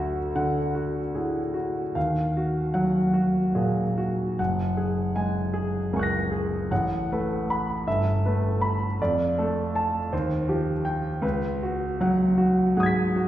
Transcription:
Already playing: D2 F#4 E5
0.36 D3 F#5
0.75 F#4
1.15 A2 G#4
1.54 F#4
1.95 D#2 F5
2.37 F#4
2.74 F#3 F#5
3.14 F#4
3.55 A#2 G#4
3.98 F#4
4.39 F#1 F#5
4.77 G#4
5.16 G#3 G#5
5.54 G#4
5.93 C#2 A#4 G#5 C#6
5.99 F#6 A#6
6.32 G#4
6.71 A1 F#5
7.12 A3 B4
7.50 B5
7.87 G1 E5
8.26 A3 B4
8.62 B5
9.02 F2 D5
9.38 A3 A4
9.76 A5
10.13 D#2 C5
10.48 F3 G4
10.85 G5
11.22 C#2 B4
11.63 F#4
12.01 F#3 F#5
12.38 F#4
12.77 G#2 G#4 F#5 D#6
12.83 G#6 B6
13.16 F#4

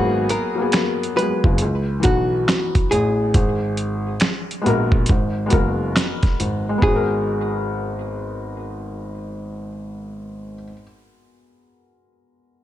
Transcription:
Already playing: G#1 F#3 A#3 B3 F#4 G#4
0.29 A#4, closed hi-hat
0.55 F#3 A#3
0.59 B3 G#4
0.72 finger snap, snare, closed hi-hat
1.03 closed hi-hat
1.15 F#3 G#3 B4, closed hi-hat
1.20 B3 G#4
1.44 F#1, kick
1.58 C#2, closed hi-hat
2.00 E3 B3 F#4, closed hi-hat
2.04 B1 D#4 F#4, kick
2.48 finger snap, snare, closed hi-hat
2.75 kick, closed hi-hat
2.91 A1 G#4, closed hi-hat
3.34 G#1, kick, closed hi-hat
3.77 closed hi-hat
4.20 finger snap, snare, closed hi-hat
4.51 closed hi-hat
4.62 G#3 B3
4.66 A#1 F#4 A#4, closed hi-hat
4.92 kick
5.06 G#1, kick, closed hi-hat
5.46 G#3 B3
5.50 F#1 F#4 A#4, kick, closed hi-hat
5.96 finger snap, snare, closed hi-hat
6.23 kick, snare, closed hi-hat
6.40 G#1, closed hi-hat
6.69 G#3
6.78 B3
6.82 G#1 G#4, kick
6.87 F#4
6.96 A#4

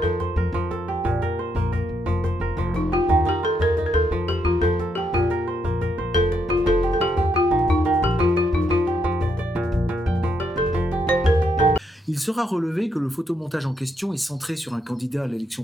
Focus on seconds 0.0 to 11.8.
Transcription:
Already playing: D#4 F4 G4
0.02 F2 F3 A4, djembe bass
0.20 C5, djembe slap, djembe tone
0.36 F2 A#4
0.53 F2 F3, djembe bass
0.71 A4, djembe slap, djembe tone
0.88 G4
1.04 A#1 A#2, djembe bass
1.22 A#4, djembe slap, djembe tone
1.39 C5, djembe slap
1.55 A#1 A#3, djembe bass
1.72 A#4, djembe slap, djembe tone
1.89 A#1
2.06 F1 F3, djembe bass
2.24 C5, djembe slap, djembe tone
2.40 F1 A#4
2.57 F1 F3, djembe bass
2.74 D#4, djembe slap, djembe tone
2.92 F4 G4
3.08 D#2 D#3, djembe bass
3.25 D#4 G4, djembe slap, djembe tone
3.43 F4 A4
3.59 D#2 D#4 A#4, djembe bass
3.77 D#4, djembe slap, djembe tone
3.86 A#4
3.94 D#2 F4 A4
4.11 F2 F3, djembe slap, djembe bass
4.28 G4 C5, djembe slap, djembe tone
4.45 F2 A#3 F4
4.61 F2 F3 A4, djembe bass
4.79 A4, djembe slap, djembe tone
4.95 G4, djembe slap
5.05 djembe slap
5.13 A#1 A#2 F4, djembe bass
5.30 A#4, djembe slap, djembe tone
5.39 djembe slap
5.47 C5, djembe slap
5.56 djembe slap
5.64 A#1 A#3, djembe bass
5.81 A#4, djembe slap, djembe tone
5.98 A#1 C5
6.14 F1 F3 A4, djembe bass
6.24 djembe tone
6.32 D5, djembe slap
6.49 F1 F4 C5
6.57 djembe slap, djembe tone
6.66 F1 F3 A4, djembe bass
6.83 G4, djembe slap
6.91 A4, djembe tone
7.00 F1 F3 G4
7.08 djembe slap
7.16 D#2 G4, djembe bass
7.25 djembe slap, djembe tone
7.34 F4 G4
7.51 A#1 D#3
7.59 djembe slap
7.68 D#2 D#4, djembe bass
7.85 D#3, djembe slap
7.93 djembe tone
8.02 A#1 G4 C5
8.11 djembe slap
8.19 F2 F3 F4, djembe bass
8.29 djembe tone
8.36 F4 D5, djembe slap
8.53 F2 D#4
8.62 djembe slap, djembe tone
8.69 F2 F3 F4, djembe bass
8.87 G4, djembe slap
9.04 F2 F3
9.12 djembe slap
9.20 A#1 D5, djembe bass
9.29 djembe tone
9.37 D5, djembe slap
9.55 F2 A#2
9.63 djembe slap, djembe tone
9.72 A#1, djembe bass
9.89 A#2, djembe slap
9.98 djembe tone
10.06 F2 G5
10.15 djembe slap
10.23 F1 F3, djembe bass
10.32 djembe tone
10.40 G4 D5, djembe slap
10.56 F1 A4 C5
10.66 djembe slap, djembe tone
10.73 F1 F3, djembe bass
10.91 G4, djembe slap
10.99 djembe tone
11.07 F1 F3 C5
11.16 djembe slap
11.24 D#2 G4 A#4, djembe bass
11.34 djembe slap, djembe tone
11.42 G4, djembe slap
11.57 A#1 D#3 A4
11.68 djembe slap, djembe tone
11.75 D#2

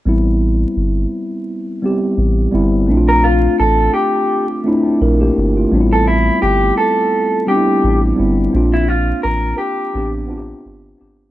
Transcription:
0.05 A1 G3 B3 C4 E4
0.76 G1
1.82 G3 B3 C4 G4
2.17 A1
2.51 G1 G3 B3 C4 E4
2.87 A#1 A3 C4 D4
2.91 E4
2.97 F4
3.09 A#4
3.24 F4
3.60 A1 A4
3.94 G4
4.64 A3 C4 D4 E4
5.01 A#1 D4 A#4
5.21 A#3 G4
5.37 G1
5.57 A3 F4
5.71 A1 G3 B3 C4 D4
5.81 E4
5.93 A4
6.07 E4
6.42 G1 G4
6.78 A4
7.47 G3 B3 C4 D4 G4
7.57 E4
7.84 A1
8.16 G1 G3 B3 C4 E4
8.53 A#1 A#3 C4 D4 F4
8.74 E4
8.88 F4
9.23 A1 A#4
9.58 G4
9.94 A1 B3 C4 D4 G4
10.27 B3 C4 D4 F4
10.37 G4
10.65 G1
10.97 G1 B3 C4 D4 G4

